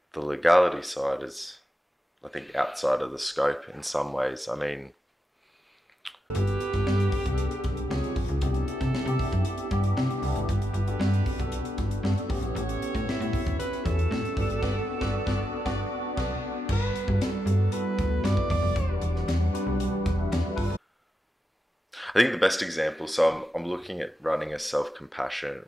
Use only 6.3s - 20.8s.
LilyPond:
<<
  \new Staff \with { instrumentName = "Alto saxophone" } { \time 4/4 \key g \major \tempo 4 = 116 g'2.~ g'8 r8 | r1 | r1 | r4 e'4 b'8 a'4.~ |
a'2. r4 | b'4 a'4 b'4 d''8 d''8~ | d''8 r2. r8 | }
  \new Staff \with { instrumentName = "Horn section" } { \time 4/4 \key g \major <b g' b'>2~ <b g' b'>8 r8 <eis' gis' cis''>8 r8 | <c' e' a'>2.~ <c' e' a'>8 r8 | <b g' b'>2. r8 <g' a' cis''>8~ | <g' a' cis''>2. r8 <g' b' d''>8 |
<g' b' d''>8 r16 <g' b' d''>8 <g' b' d''>8 r16 <g' b' d''>8 r8 <a' b' d''>8 r8 | r1 | r1 | }
  \new Staff \with { instrumentName = "Tine electric piano" } { \time 4/4 \key g \major << { r1 | r1 | r1 | r1 |
r1 | r1 | r2 r8 <fis' b'>16 <b' e''>16 <a' d''>16 <fis' b'>8 r16 | } \\ { <b d' fis' a'>8 r16 <b d' a' fis''>8. r16 <b d' gis' a' fis''>8. r8 <bis dis' eis' gis'>8. r16 | <b d' e' g'>8. r8 <b d' e' g'>8. r8 <b d' e' g'>8. r16 <b d' e' a'>8 | r8. <b d' fis' a'>8. r16 <b d' fis' a'>8. r8 <b d' fis' a'>8 <b cis' e' g'>8~ | <b cis' e' g'>4 r16 <b cis' e' fis'>8. r8 <b cis' e' fis'>8. r16 <b d' fis' a'>8 |
<b d' fis'>8 r16 <b d' fis'>8 <b d' fis'>8 r16 <b d' fis'>8 r8 <b d' fis' a'>8 r8 | r8. <b e' fis' a'>8. r8 <b e' fis' a'>8. r16 <b e' fis' b'>8. r16 | r16 <d' fis' g' b'>8. r8 <d' fis' g' b'>8. r4 r16 <d' f' a' b'>8 | } >> }
  \new Staff \with { instrumentName = "Analog synth pad" } { \time 4/4 \key g \major r1 | r1 | r1 | r1 |
r1 | <g b fis'>1 | <e g d' fis''>2.~ <e g d' fis''>8 <g f' a' b'>8 | }
  \new Staff \with { instrumentName = "FM bass" } { \clef bass \time 4/4 \key g \major g,,8 r16 g,,16 g,8 r16 c,8 r16 b,,8 cis,16 r16 ais,,16 cis,16 | c,8 r16 c16 r16 c16 r16 fis,16 r8 g,8 c16 r16 c,16 gis,,16 | g,,8 g,,8 g,8 r16 b,,8 r16 g,,8 g,16 r16 a,,16 ais,,16 | a,,8 r16 a,16 a,16 a,16 r16 d,16 r8 e,8 a,16 r16 g,,16 gis,,16 |
g,,8 r16 g,,8 g,,8 r16 g,,8 r8 b,,8 r8 | g,,8 r16 g,16 r8 g,8 r8 d,8 g,16 r16 e,16 f,,16 | e,,8 e,,8 e,8 r16 b,,8 r16 e,,8 e,16 r16 g,,16 gis,,16 | }
  \new DrumStaff \with { instrumentName = "Drums" } \drummode { \time 4/4 hh16 hh16 hh16 <hh bd sn>16 sn16 hh16 <hho bd>16 <hh bd>16 hh16 hh16 <hh bd sn>16 hh16 sn16 hh16 <hho bd>16 hh16 | <hh bd>16 hh16 hh16 <hh bd sn>16 sn16 hh16 <hho bd>16 <hh bd>16 hh16 hh16 <hh bd sn>16 hh16 sn16 hh16 hho16 hh16 | <hh bd>16 hh16 hh16 hh16 sn16 hh16 <hho bd>16 <hh bd>16 hh16 hh16 <hh bd sn>16 hh16 sn16 hh16 <hho bd>16 hh16 | hh16 hh16 hh16 <hh bd sn>16 sn16 hh16 <hho bd>16 <hh bd>16 hh16 hh16 <hh bd sn>16 hh16 sn16 hh16 <hho bd>16 hh16 |
<cymc bd sn>8. <bd sn>16 r16 <bd sn>8. <bd sn>4 <cymc bd sn>4 | <cymc bd>8 hh16 bd16 <hh sn>8 hh8 hh8 <hh bd sn>8 <hh sn>16 bd16 <hho bd>8 | <hh bd>8 hh16 sn16 <hh sn>8 hh8 hh8 <hh bd sn>8 <hh sn>8 <hho bd>8 | }
>>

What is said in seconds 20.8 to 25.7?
I think the best example. So I'm I'm looking at running a self compassion.